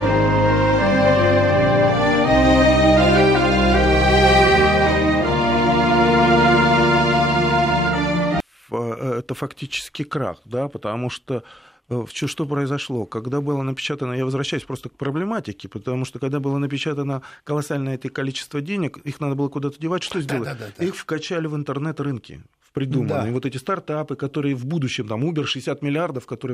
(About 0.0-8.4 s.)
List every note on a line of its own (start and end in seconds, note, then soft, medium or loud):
0.00 0.77 G#1 medium
0.00 0.83 G#2 medium
0.00 0.83 D#3 medium
0.00 0.83 A#3 medium
0.00 0.25 C4 medium
0.06 0.81 D#3 medium
0.06 1.89 C4 medium
0.06 0.43 G#4 medium
0.06 0.84 A#4 medium
0.06 1.89 C5 medium
0.06 0.79 C5 medium
0.06 0.80 C5 medium
0.06 1.90 C5 medium
0.06 0.79 A#5 medium
0.27 1.16 C4 medium
0.44 0.81 A#4 medium
0.44 1.70 C5 medium
0.62 0.83 A#5 medium
0.79 1.53 G1 medium
0.79 2.30 G2 medium
0.79 1.16 G3 medium
0.79 1.54 C5 medium
0.79 2.26 D5 medium
0.79 1.52 D5 medium
0.79 2.24 G5 medium
1.00 2.30 D3 soft
1.17 1.53 F3 medium
1.17 2.62 C4 medium
1.35 2.29 D4 medium
1.52 2.25 A#1 medium
1.52 1.89 G3 medium
1.52 2.99 G4 medium
1.52 1.89 D5 medium
1.72 3.18 C5 medium
1.88 2.26 A#3 medium
1.88 2.26 D4 loud
1.88 2.26 D5 medium
1.88 2.27 D5 medium
2.08 3.55 G5 medium
2.24 4.45 C2 medium
2.24 5.28 C3 medium
2.24 2.63 C4 medium
2.24 2.98 D#4 medium
2.24 2.63 C5 medium
2.24 2.73 D#5 medium
2.24 3.45 D#5 medium
2.24 2.98 D#5 medium
2.24 2.62 D#5 medium
2.24 2.98 D#5 medium
2.24 3.44 G5 medium
2.45 4.49 G3 medium
2.63 3.74 G3 medium
2.63 4.31 C4 medium
2.63 3.00 D#5 medium
2.82 5.28 D#4 soft
2.97 3.18 F4 medium
2.97 4.11 G4 medium
2.97 3.73 C5 medium
2.97 3.18 F5 medium
2.97 3.19 F5 medium
3.17 3.37 G4 medium
3.17 3.92 C5 medium
3.17 3.37 G5 medium
3.17 3.36 G5 medium
3.17 3.37 G5 medium
3.35 3.73 F4 medium
3.35 3.74 D#5 medium
3.35 3.76 F5 medium
3.35 3.74 F5 medium
3.35 3.75 F5 medium
3.56 5.28 G5 medium
3.73 4.11 D#3 medium
3.73 4.86 G4 loud
3.73 4.86 C5 medium
3.73 5.27 D#5 medium
3.73 5.28 D#5 medium
3.73 4.87 G5 medium
3.73 4.89 G5 medium
3.73 5.21 G5 medium
3.73 4.87 G5 loud
3.93 5.28 C5 medium
4.12 4.49 F3 medium
4.12 5.28 G4 soft
4.32 4.68 C4 soft
4.48 5.24 D#2 medium
4.48 5.23 G3 medium
4.48 4.87 G3 medium
4.48 4.86 D#5 medium
4.69 5.06 C4 soft
4.86 5.29 G3 soft
4.86 5.24 D#4 medium
4.86 5.25 C5 medium
4.86 5.24 D#5 medium
4.86 5.25 D#5 medium
4.86 5.24 D#5 medium
5.08 5.29 C4 soft
5.24 8.09 D2 medium
5.24 8.37 D3 medium
5.24 7.94 A#3 medium
5.24 7.90 F4 medium
5.24 8.08 A#4 medium
5.24 8.12 D5 medium
5.24 7.90 F5 medium
5.24 7.95 F5 medium
5.24 8.00 F5 medium
5.24 7.91 F5 medium
5.24 7.96 A#5 medium
5.46 7.54 D4 soft
5.65 7.35 F3 soft
5.83 6.21 F4 soft
6.22 6.96 F4 soft
6.41 6.77 F5 soft
6.78 8.40 F5 medium
6.97 8.40 F4 soft
7.17 8.40 A#4 soft
7.36 7.74 F3 soft
7.56 7.93 D4 soft
7.75 8.12 F3 soft
7.94 8.32 D4 medium
7.94 8.36 D4 soft
7.94 8.30 D5 medium
7.94 8.33 D5 medium
8.14 8.40 F3 soft
8.31 8.40 D#2 medium
8.31 8.40 D#3 medium
8.31 8.40 G3 medium
8.31 8.40 D#4 medium
8.31 8.40 G4 medium
8.31 8.40 D#5 medium
8.31 8.40 F5 medium
8.31 8.40 G5 medium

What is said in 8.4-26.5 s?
это фактически крах, да, потому что Э, что произошло? Когда было напечатано, я возвращаюсь просто к проблематике, потому что когда было напечатано колоссальное это количество денег, их надо было куда-то девать, что сделать? Да, да, да, их вкачали в интернет-рынки придуманы. Да. И вот эти стартапы, которые в будущем, там, Uber 60 миллиардов, которые